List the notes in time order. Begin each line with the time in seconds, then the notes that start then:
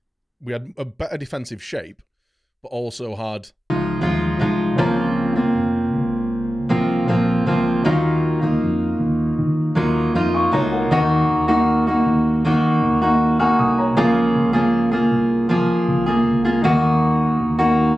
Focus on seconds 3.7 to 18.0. Already playing: C#2 F3 G#3 D#4 F4 C#5 F5
4.01 D#2 F3 G#3 D#4 F4
4.39 C2 F3 G#3 D#4 F4
4.76 C#2 C#3 F3 A#3 C4 C#4 F4 C5 A#5
5.35 A#3 C4 F4
5.55 F1
5.94 C#2
6.69 C2 F3 A#3 C4 F4
7.08 A#1 F3 A#3 C4 F4
7.46 C#2 F3 A#3 C4 F4
7.83 D#2 D#3 F#3 A#3 D#4 F4 F#4
7.87 F5
8.42 D#2 A#3 D#4 F4
8.62 F2
9.00 D#2
9.38 D#3
9.75 D#2 F#3 A#3 D#4 F4
10.15 F2 A#3 D#4 F4
10.34 F5 C#6
10.52 C#2 F#3 A#3 D#4 F4 C#5 A#5
10.72 A#4 F#5
10.89 D#2 D#3 A#3 D#4 F#4 A#4 F#5
11.30 D#2
11.48 D#3 A#3 D#4 F#4
11.87 A#3 D#4 F#4
12.06 D#2
12.45 D#3 A#3 D#4 F#4
12.82 D#2
13.02 A#3 D#4 F#4
13.39 A#3 D#4 F#4 G#5 F6
13.59 C2 F#5 D#6
13.78 C#5 A#5
13.95 C#2 C#3 F3 A#3 C#4 F4 G#4 A#4 F5
14.35 C#2
14.53 C#3 F3 A#3 F4 G#4
14.92 A#3 F4 G#4
15.11 C2
15.49 F3 A#3 F4 G#4
15.88 C#2
16.06 A#3 F4 G#4
16.27 C#2
16.45 A#3 F4 G#4
16.61 D#2 D#3 A#3 D#4 F#4 A#4 F#5
17.40 D#2
17.59 D#3 A#3 D#4 F#4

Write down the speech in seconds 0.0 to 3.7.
we had a better defensive shape, but also had